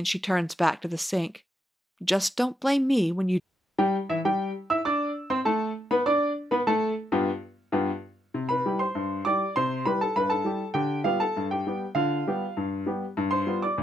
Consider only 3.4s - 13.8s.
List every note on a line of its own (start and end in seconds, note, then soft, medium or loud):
3.78 3.95 G3 medium
3.78 3.95 G4 medium
3.78 3.95 G5 medium
4.09 4.18 E3 medium
4.09 4.18 E4 medium
4.09 4.18 E5 medium
4.25 4.50 G3 medium
4.25 4.50 G4 medium
4.25 4.50 G5 medium
4.70 4.78 E4 medium
4.70 4.78 E5 medium
4.70 4.78 E6 medium
4.85 5.10 D4 medium
4.85 5.10 D5 medium
4.85 5.10 D6 medium
5.30 5.38 C4 medium
5.30 5.38 C5 medium
5.30 5.38 C6 medium
5.45 5.70 A3 medium
5.45 5.70 A4 medium
5.45 5.70 A5 medium
5.91 5.99 B3 medium
5.91 5.99 B4 medium
5.91 5.99 B5 medium
6.06 6.31 D4 medium
6.06 6.30 D5 medium
6.06 6.30 D6 medium
6.51 6.60 B3 medium
6.51 6.59 B4 medium
6.51 6.60 B5 medium
6.67 6.91 A3 medium
6.67 6.91 A4 medium
6.67 6.91 A5 medium
7.12 7.28 G2 medium
7.12 7.28 B3 medium
7.12 7.28 F4 medium
7.12 7.28 G4 medium
7.72 7.89 G2 medium
7.72 7.89 B3 medium
7.72 7.89 F4 medium
7.72 7.89 G4 medium
8.34 8.59 C3 medium
8.49 8.77 B4 medium
8.49 8.77 B5 medium
8.66 8.82 G3 soft
8.66 8.82 E4 soft
8.66 8.82 G4 soft
8.79 9.22 C5 soft
8.79 9.22 C6 medium
8.95 9.20 G2 medium
9.25 9.42 G3 soft
9.25 9.42 E4 soft
9.25 9.42 G4 soft
9.25 9.53 D5 medium
9.25 9.53 D6 medium
9.56 9.81 C3 medium
9.56 9.84 C5 medium
9.56 9.84 C6 medium
9.85 10.02 G3 soft
9.85 10.03 E4 soft
9.85 10.03 G4 soft
9.85 10.00 B4 medium
9.85 10.00 B5 medium
10.01 10.15 A4 medium
10.01 10.15 A5 medium
10.16 10.41 G2 medium
10.16 10.30 B4 medium
10.16 10.30 B5 medium
10.30 10.73 A4 medium
10.30 10.66 A5 medium
10.45 10.61 G3 soft
10.45 10.62 E4 soft
10.45 10.62 G4 soft
10.74 11.00 D3 medium
10.74 11.03 G4 medium
10.74 10.98 G5 medium
11.04 11.21 G3 soft
11.04 11.22 B3 soft
11.04 11.19 F4 medium
11.04 11.22 G4 soft
11.04 11.20 F5 medium
11.20 11.49 A4 medium
11.20 11.44 A5 medium
11.37 11.62 G2 medium
11.51 11.66 G4 medium
11.51 11.87 G5 medium
11.67 11.83 G3 soft
11.67 11.84 B3 soft
11.67 11.83 G4 soft
11.95 12.21 D3 medium
11.95 12.83 F4 medium
11.95 12.68 F5 medium
12.27 12.44 G3 soft
12.27 12.44 B3 soft
12.27 12.44 G4 medium
12.57 12.82 G2 medium
12.86 13.03 G3 soft
12.86 13.03 B3 soft
12.86 13.04 G4 soft
13.17 13.43 G2 medium
13.31 13.60 C5 medium
13.31 13.56 C6 medium
13.47 13.64 G3 soft
13.47 13.64 B3 soft
13.47 13.64 F4 medium
13.62 13.82 D5 medium
13.62 13.82 D6 medium
13.78 13.82 D2 medium